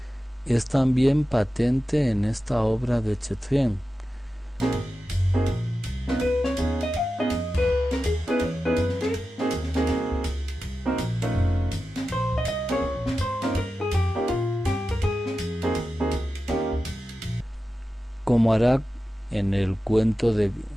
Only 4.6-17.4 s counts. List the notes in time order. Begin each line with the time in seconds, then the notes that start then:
Already playing: A#1
4.61 A#3 C4 D#4 F#4 G#4, snare
4.72 G#1, ride
5.10 F#1, hi-hat pedal, ride
5.34 A#3 C4 D#4 F#4 G#4
5.46 A#1, ride
5.84 C2, hi-hat pedal, ride
6.08 B3 C#4 D#4 F4 B4, snare
6.20 C#2 B4, ride
6.44 C#5, snare
6.57 D#2 B3 C#4 D#4 F4 G#4, hi-hat pedal, ride
6.81 D#5, ride
6.94 G#2 F5, ride
7.18 B3 C#4 D#4 F4 G#4 D#5
7.30 F2, hi-hat pedal, ride
7.54 B4, kick, crash
7.68 C#2
7.91 A#4, snare, ride
8.04 D#2 G#4, hi-hat pedal, ride
8.27 B3 C#4 D#4 E4 G#4 B4, muted upright bass stroke, ride
8.40 E2 C#5, ride
8.65 B3 C#4 D#4 E4 G#4 B4
8.76 F#2, hi-hat pedal, ride
8.89 snare
9.01 A#4, snare, ride
9.14 G#2, ride
9.38 A#3 C4 D#4 F#4 G#4, snare
9.51 D#2, hi-hat pedal, ride
9.63 snare
9.74 A#3 C4 D#4 F#4 G#4, snare, ride
9.87 C2, snare, ride
10.12 muted upright bass stroke, kick
10.24 C#2, hi-hat pedal, ride
10.48 ride
10.61 C2, ride
10.85 A#3 C4 D#4 F#4 A#4
10.98 A#1, hi-hat pedal, ride
11.22 A3 C#4 D#4 F4 B4, ride
11.34 F1
11.71 G#1, hi-hat pedal, ride
11.96 snare, ride
12.08 A#1, ride
12.12 C5
12.32 kick
12.38 D#5
12.44 C2, hi-hat pedal, ride
12.48 D#5
12.69 A#3 C4 C#4 F4 G#4 C#5, ride
12.81 C#2
12.94 A#1
13.06 G#1, snare
13.18 G#2 C5, hi-hat pedal, ride
13.42 A#3 C#4 D#4 F4 A#4, snare, ride
13.54 G2 A#4, ride
13.81 G#4
13.91 F2 G4, hi-hat pedal, ride
14.15 A#3 C#4 D#4 F4 G4, muted upright bass stroke
14.28 A#2 F4, ride
14.65 G2 G4, snare, hi-hat pedal, ride
14.89 A#4, kick, ride
15.02 G#2 G#4, ride
15.26 snare
15.38 F2, hi-hat pedal, ride
15.62 A#3 C4 D#4 F#4 G#4, ride
15.75 D#2, ride
16.00 A#3 C4 D#4 F#4 G#4
16.11 C#2, hi-hat pedal, ride
16.35 ride
16.48 D#2 A#3 C#4 D#4 F4 G4, snare, ride
16.72 kick
16.85 C2, hi-hat pedal, ride
17.09 ride
17.22 A#1, ride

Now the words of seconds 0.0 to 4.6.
es también patente en esta obra de Chetrien,